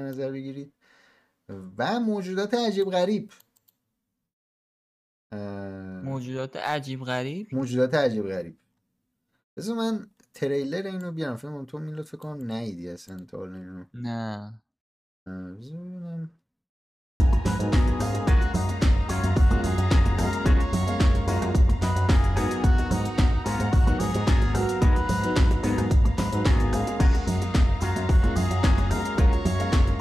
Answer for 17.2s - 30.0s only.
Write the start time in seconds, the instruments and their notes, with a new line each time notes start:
Already playing: string section G#5 A#5
17.20 picked electric bass G#1
17.32 muted clean electric guitar stroke, closed hi-hat, high conga
17.45 picked electric bass G#2, trumpet section B4, muted clean electric guitar stroke, snare, open hi-hat, high bongo, low conga, cabasa
17.59 picked electric bass G#2, grand piano F#3 B3 D#4 A#4, closed hi-hat, cabasa
17.72 picked electric bass G#1, clean electric guitar B3 F#4 G#4 A#4, trumpet section G#4, kick, snare, open hi-hat, cabasa
17.87 closed hi-hat, high bongo
17.99 picked electric bass G#2, grand piano G#3 A#3 C#4 F5, cross-stick, open hi-hat, cabasa
18.14 closed hi-hat, high bongo, cabasa
18.27 picked electric bass F#1, string section F#3 F5 A#5, clean electric guitar C#4 F4 F#4 A#4, trumpet section F#4, kick, closed hi-hat, cabasa
18.41 closed hi-hat, high bongo, cabasa
18.54 picked electric bass F#2, trumpet section D#4, muted clean electric guitar stroke, open hi-hat, low conga, cabasa
18.69 muted picked electric bass stroke, closed hi-hat, high bongo, cabasa
18.81 picked electric bass F#1, kick, cross-stick, snare, closed hi-hat, cabasa
18.96 muted clean electric guitar stroke
19.08 picked electric bass F#2, clean electric guitar C#4 F4 F#4 C#5, trumpet section F4, open hi-hat, high bongo, cabasa
19.24 picked electric bass F#2, closed hi-hat, high conga, cabasa
19.36 picked electric bass F#1, trumpet section F#4, kick, open hi-hat, high bongo, cabasa
19.50 grand piano G#3 A#3 C#4 F4, muted clean electric guitar stroke, closed hi-hat, high conga
19.64 picked electric bass F#2, trumpet section G#4, muted clean electric guitar stroke, open hi-hat, low conga, cabasa
19.78 picked electric bass F#2, closed hi-hat, high bongo, cabasa
19.91 picked electric bass F#1, clean electric guitar C#4 F4 F#4 A#4, kick, snare, closed hi-hat, cabasa
20.05 closed hi-hat, high bongo, high conga
20.18 picked electric bass F#2, grand piano G#3 A#3 C#4 G#4, trumpet section A#4, cross-stick, open hi-hat, cabasa
20.33 closed hi-hat, cabasa
20.45 picked electric bass F#1, grand piano G#3 A#3 C#4 F4, clean electric guitar C#4 F4 F#4 G#4, trumpet section C#5, kick, closed hi-hat, high bongo, cabasa
20.60 closed hi-hat, cabasa
20.72 picked electric bass F#2, muted clean electric guitar stroke, open hi-hat, high bongo, low conga, cabasa
20.87 grand piano G#3 A#3 C#4 F5, muted picked electric bass stroke, closed hi-hat, cabasa
21.00 picked electric bass F#1, kick, cross-stick, snare, closed hi-hat, cabasa
21.14 muted clean electric guitar stroke, closed hi-hat, high bongo
21.27 picked electric bass F#2, grand piano G#3 A#3 C#4 F4, clean electric guitar C#4 F4 F#4 A#4, open hi-hat, cabasa
21.42 picked electric bass F#2, cross-stick, closed hi-hat, high bongo, cabasa
21.55 picked electric bass F#1, kick, closed hi-hat, cabasa
21.69 muted clean electric guitar stroke, closed hi-hat, high conga
21.81 picked electric bass F#2, trumpet section B4, clean electric guitar D#5, muted clean electric guitar stroke, snare, open hi-hat, high bongo, low conga, cabasa
21.96 picked electric bass F#2, closed hi-hat, cabasa
22.08 picked electric bass F#1, clean electric guitar C#4 F4 F#4 A#4 F5, trumpet section G#4, kick, snare, open hi-hat, high bongo, cabasa
22.24 closed hi-hat
22.35 picked electric bass G#2, grand piano F#3 B3 D#4 A#4, clean electric guitar B3 F#4 G#4 A#4 G#5, string section F#5 A#5, cross-stick, open hi-hat, cabasa
22.51 closed hi-hat, high bongo, cabasa
22.63 picked electric bass G#1, trumpet section F#4, kick, closed hi-hat, cabasa
22.78 closed hi-hat, high bongo, cabasa
22.90 picked electric bass G#2, trumpet section D#4, muted clean electric guitar stroke, open hi-hat, low conga, cabasa
23.05 muted picked electric bass stroke, closed hi-hat, cabasa
23.18 picked electric bass G#1, kick, cross-stick, snare, closed hi-hat, high bongo, cabasa
23.32 muted clean electric guitar stroke
23.45 picked electric bass G#2, clean electric guitar B3 F#4 G#4 A#4, trumpet section F4, open hi-hat, high bongo, cabasa
23.59 picked electric bass G#2, closed hi-hat, high conga, cabasa
23.72 picked electric bass G#1, trumpet section F#4, kick, open hi-hat, cabasa
23.86 grand piano F#3 A#3 B3 D#4, muted clean electric guitar stroke, closed hi-hat, high bongo, high conga
24.00 picked electric bass G#2, trumpet section G#4, muted clean electric guitar stroke, open hi-hat, low conga, cabasa
24.14 picked electric bass G#2, closed hi-hat, high bongo, cabasa
24.26 picked electric bass G#1, clean electric guitar B3 F#4 G#4 A#4, kick, snare, closed hi-hat, cabasa
24.42 closed hi-hat, high conga
24.54 picked electric bass G#2, grand piano F#3 A#3 B3 F#4, trumpet section A#4, string section F5, cross-stick, open hi-hat, high bongo, cabasa
24.69 closed hi-hat, cabasa
24.81 picked electric bass G#1, grand piano F#3 A#3 B3 D#4, clean electric guitar B3 F#4 G#4 A#4, trumpet section B4, kick, closed hi-hat, high bongo, cabasa
24.96 closed hi-hat, high conga, cabasa
25.09 picked electric bass G#2, muted clean electric guitar stroke, open hi-hat, low conga, cabasa
25.23 grand piano F#3 B3 D#4 B4, muted picked electric bass stroke, closed hi-hat, high bongo, cabasa
25.36 picked electric bass G#1, kick, cross-stick, snare, closed hi-hat, cabasa
25.50 muted clean electric guitar stroke, closed hi-hat, high bongo
25.63 picked electric bass G#2, grand piano F#3 A#3 B3 D#4, clean electric guitar B3 F#4 G#4 A#4, open hi-hat, cabasa
25.78 picked electric bass G#2, cross-stick, closed hi-hat, high conga, cabasa
25.90 picked electric bass G#1, kick, closed hi-hat, high bongo, cabasa
26.05 muted clean electric guitar stroke, closed hi-hat, high conga, cabasa
26.18 picked electric bass G#2, trumpet section B4, muted clean electric guitar stroke, snare, open hi-hat, high bongo, low conga, cabasa
26.32 picked electric bass G#2, grand piano F#3 B3 D#4, closed hi-hat, cabasa
26.45 picked electric bass G#1, clean electric guitar B3 F#4 G#4 A#4, trumpet section G#4, kick, snare, open hi-hat, cabasa
26.59 closed hi-hat, high bongo, cabasa
26.72 picked electric bass G#2, grand piano G#3 A#3 C#4 F5, cross-stick, open hi-hat, cabasa
26.87 closed hi-hat, high bongo, cabasa
26.99 picked electric bass F#1, string section F#3 A#5, clean electric guitar C#4 F4 F#4 A#4, trumpet section F#4, kick, closed hi-hat, crash, cabasa
27.14 closed hi-hat, high bongo, cabasa
27.26 picked electric bass F#2, trumpet section D#4, muted clean electric guitar stroke, open hi-hat, low conga, cabasa
27.41 muted picked electric bass stroke, closed hi-hat, high bongo, cabasa
27.55 picked electric bass F#1, kick, cross-stick, snare, closed hi-hat, cabasa
27.69 muted clean electric guitar stroke
27.81 picked electric bass F#2, clean electric guitar C#4 F4 F#4 A#4, trumpet section F4, open hi-hat, high bongo, cabasa
27.96 picked electric bass F#2, closed hi-hat, high conga, cabasa
28.09 picked electric bass F#1, trumpet section F#4, kick, open hi-hat, high bongo, cabasa
28.23 grand piano G#3 A#3 C#4 F4, muted clean electric guitar stroke, closed hi-hat, high conga
28.36 picked electric bass F#2, trumpet section G#4, muted clean electric guitar stroke, open hi-hat, low conga, cabasa
28.50 picked electric bass F#2, closed hi-hat, high bongo, cabasa
28.63 picked electric bass F#1, clean electric guitar C#4 F4 F#4 A#4, kick, snare, closed hi-hat, cabasa
28.78 closed hi-hat, high bongo, high conga
28.90 picked electric bass F#2, grand piano G#3 A#3 C#4 G#4, trumpet section A#4, cross-stick, open hi-hat, cabasa
29.05 closed hi-hat, cabasa
29.17 picked electric bass F#1, grand piano G#3 A#3 C#4 F4, clean electric guitar C#4 F4 F#4 A#4, trumpet section C#5, kick, closed hi-hat, high bongo, cabasa
29.32 closed hi-hat, cabasa
29.44 picked electric bass F#2, muted clean electric guitar stroke, open hi-hat, high bongo, low conga, cabasa
29.59 grand piano G#3 A#3 C#4 F5, muted picked electric bass stroke, closed hi-hat, cabasa
29.73 picked electric bass F#1, kick, cross-stick, snare, closed hi-hat, cabasa
29.86 muted clean electric guitar stroke, closed hi-hat, high bongo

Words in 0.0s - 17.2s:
نظر بگیرید. و موجودات عجیب غریب. موجودات عجیب غریب؟ موجودات عجیب غریب. بذار من تریلر اینو بیارم. کنم تو میلاد فکر کنم نیدی اصلا تا حالا اینو. نه. ببینم.